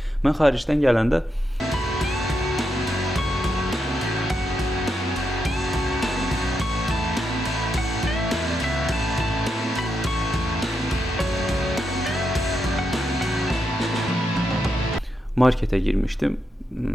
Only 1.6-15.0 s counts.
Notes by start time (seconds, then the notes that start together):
Already playing: A2 E3 A3 C#4 E4 A4 E5
1.71 E1 A2 E3 A3 C#4 E4 F#4 A4 B5, kick, crash
2.00 F#1 F#2 C#3 F#3 C#4 F#4 A4, kick, crash
2.04 A5
2.29 C#2, kick, crash
2.57 F#1 F#2 C#3 F#3 C#4 F#4 A4, snare, crash
2.78 E4
2.84 F#1 F#2 C#3 F#3 C#4 F#4 G5, crash
2.88 A4
3.14 F#1 F#2 C#3 F#3 C#4 F#4 A4 C#6, kick, crash
3.44 F#1, kick, crash
3.72 C#2 F#2 C#3 F#3 C#4 F#4 A4, snare, crash
4.01 A1 F#2 C#3 F#3 C#4 F#4 A4, crash
4.29 F#1 F#2 C#3 F#3 C#4 F#4 A4 F#5, kick, crash
4.59 F#1, kick, crash
4.87 F#2 C#3 F#3 C#4 F#4 A4, snare, crash
5.15 F#1 F#2 C#3 F#3 C#4 F#4 A4, crash
5.45 F#1 F#2 C#3 F#3 C#4 F#4 A4 A5, kick, crash
5.73 C#2, kick, crash
6.02 F#1 F#2 C#3 F#3 C#4 F#4 A4 A5, snare, crash
6.17 snare
6.31 B1 F#2 C#3 F#3 C#4 F#4 A4, kick, crash
6.59 A1 A2 E3 A3 C#4 E4 A4 C#6, kick, crash
6.88 E2 E4 A5, kick, crash
7.17 A1 A2 E3 A3 C#4 E4 A4, snare, crash
7.45 A1 A2 E3 A3 C#4 E4 A4, crash
7.74 A1 A2 E3 A3 C#4 E4 A4 F#5, kick, crash
8.03 A1 A3, kick, crash
8.07 E5
8.31 E2 A2 E3 A3 C#4 E4 A4, snare, crash
8.45 G3, snare
8.52 D5
8.60 C#2 A2 E3 A3 B3 C#4 E4 A4, crash
8.64 E5
8.88 A1 A2 E3 A3 C#4 E4 A4 A5, kick, crash
9.17 A1 A5, kick, crash
9.23 E4
9.46 A2 E3 A3 C#4 E4 A4, snare, crash
9.75 A1 A2 E3 A3 C#4 E4 F#4 A4 B5, crash
10.04 A1 A2 E3 A3 C#4 E4 A4 C#6, kick, crash
10.33 E2, kick, crash
10.62 A1 A2 E3 A3 C#4 E4 A4, snare, crash
10.77 snare
10.90 E1 A2 E3 A3 C#4 E4 A4, kick, crash
11.18 F#1 F#2 C#3 F#3 A3 C#4 F#4 A4 C#5, kick, crash
11.49 C#2, kick, crash
11.77 F#1 F#2 C#3 F#3 C#4 F#4 A4 F#5, snare, crash
12.06 F#1 F#2 C#3 F#3 A3 C#4 F#4 A4 E5, crash
12.35 F#1 F#2 C#3 F#3 C#4 F#4 A4, kick, crash
12.56 G3
12.61 F#1 D5, kick, crash
12.79 C#4 F#5
12.92 C#2 F#2 C#3 F#3 C#4 F#4 A4, snare, crash
13.20 A1 F#2 C#3 F#3 C#4 F#4 A4 F#5, crash
13.48 A1 A2 E3 A3 C#4 E4 A4 A5, kick, snare
13.79 A1, snare
13.94 snare
14.06 A2 E3 A3 C#4 E4 A4, high tom
14.34 A1 A2 E3 A3 C#4 E4 A4, high tom
14.50 mid tom
14.63 A1 A2 E3 A3 C#4 E4 A4, kick, mid tom
14.93 E2, mid tom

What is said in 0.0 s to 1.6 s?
Mən xaricdən gələndə